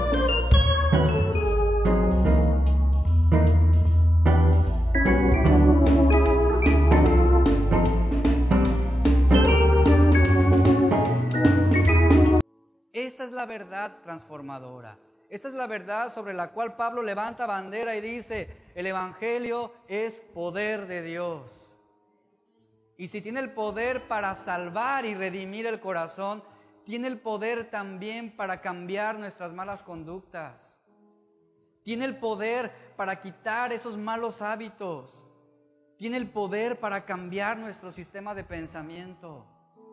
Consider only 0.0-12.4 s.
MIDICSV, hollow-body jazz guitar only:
0, 0, Header, 1, 2, 480
1, 0, Start_track
1, 0, Tempo, 399467
1, 797, Time_signature, 4, 2, 24, 8
1, 14908, End_track
2, 0, Start_track
2, 0, Title_t, "Hollow-body jazz guitar"
2, 0, Program_c, 0, 26
2, 1110, Note_on_c, 0, 51, 56
2, 1112, Note_on_c, 0, 57, 55
2, 1119, Note_on_c, 0, 61, 61
2, 1123, Note_on_c, 0, 66, 61
2, 1260, Note_off_c, 0, 51, 0
2, 1261, Note_off_c, 0, 57, 0
2, 1265, Note_off_c, 0, 61, 0
2, 1267, Note_off_c, 0, 66, 0
2, 2223, Note_on_c, 0, 54, 41
2, 2234, Note_on_c, 0, 60, 41
2, 2243, Note_on_c, 0, 63, 43
2, 2694, Note_off_c, 0, 54, 0
2, 2698, Note_on_c, 0, 52, 43
2, 2702, Note_off_c, 0, 60, 0
2, 2703, Note_off_c, 0, 63, 0
2, 2707, Note_on_c, 0, 58, 52
2, 2717, Note_on_c, 0, 63, 50
2, 2992, Note_off_c, 0, 52, 0
2, 2997, Note_off_c, 0, 58, 0
2, 3002, Note_off_c, 0, 63, 0
2, 3986, Note_on_c, 0, 52, 59
2, 4001, Note_on_c, 0, 58, 58
2, 4008, Note_on_c, 0, 63, 67
2, 4140, Note_off_c, 0, 52, 0
2, 4147, Note_off_c, 0, 58, 0
2, 4151, Note_off_c, 0, 63, 0
2, 5115, Note_on_c, 0, 52, 55
2, 5120, Note_on_c, 0, 59, 60
2, 5122, Note_on_c, 0, 62, 53
2, 5129, Note_on_c, 0, 67, 58
2, 5401, Note_off_c, 0, 52, 0
2, 5404, Note_off_c, 0, 59, 0
2, 5405, Note_off_c, 0, 62, 0
2, 5409, Note_off_c, 0, 67, 0
2, 6070, Note_on_c, 0, 55, 49
2, 6082, Note_on_c, 0, 59, 53
2, 6087, Note_on_c, 0, 61, 51
2, 6359, Note_off_c, 0, 55, 0
2, 6365, Note_off_c, 0, 59, 0
2, 6368, Note_off_c, 0, 61, 0
2, 6542, Note_on_c, 0, 50, 62
2, 6546, Note_on_c, 0, 54, 63
2, 6553, Note_on_c, 0, 59, 54
2, 6557, Note_on_c, 0, 64, 63
2, 6835, Note_off_c, 0, 50, 0
2, 6837, Note_off_c, 0, 54, 0
2, 6841, Note_off_c, 0, 59, 0
2, 6842, Note_off_c, 0, 64, 0
2, 8304, Note_on_c, 0, 53, 68
2, 8307, Note_on_c, 0, 60, 72
2, 8310, Note_on_c, 0, 63, 68
2, 8314, Note_on_c, 0, 69, 76
2, 8459, Note_off_c, 0, 53, 0
2, 8460, Note_off_c, 0, 60, 0
2, 8462, Note_off_c, 0, 63, 0
2, 8464, Note_off_c, 0, 69, 0
2, 9267, Note_on_c, 0, 53, 58
2, 9279, Note_on_c, 0, 60, 63
2, 9283, Note_on_c, 0, 63, 56
2, 9290, Note_on_c, 0, 69, 61
2, 9420, Note_off_c, 0, 53, 0
2, 9426, Note_off_c, 0, 60, 0
2, 9428, Note_off_c, 0, 63, 0
2, 9431, Note_off_c, 0, 69, 0
2, 10225, Note_on_c, 0, 55, 69
2, 10226, Note_on_c, 0, 60, 75
2, 10235, Note_on_c, 0, 62, 78
2, 10379, Note_off_c, 0, 55, 0
2, 10379, Note_off_c, 0, 60, 0
2, 10384, Note_off_c, 0, 62, 0
2, 11183, Note_on_c, 0, 55, 67
2, 11188, Note_on_c, 0, 60, 62
2, 11203, Note_on_c, 0, 62, 74
2, 11337, Note_off_c, 0, 55, 0
2, 11340, Note_off_c, 0, 60, 0
2, 11348, Note_off_c, 0, 62, 0
2, 13110, Note_on_c, 0, 57, 63
2, 13117, Note_on_c, 0, 63, 67
2, 13124, Note_on_c, 0, 68, 68
2, 13260, Note_off_c, 0, 57, 0
2, 13264, Note_off_c, 0, 63, 0
2, 13267, Note_off_c, 0, 68, 0
2, 14908, End_track
0, 0, End_of_file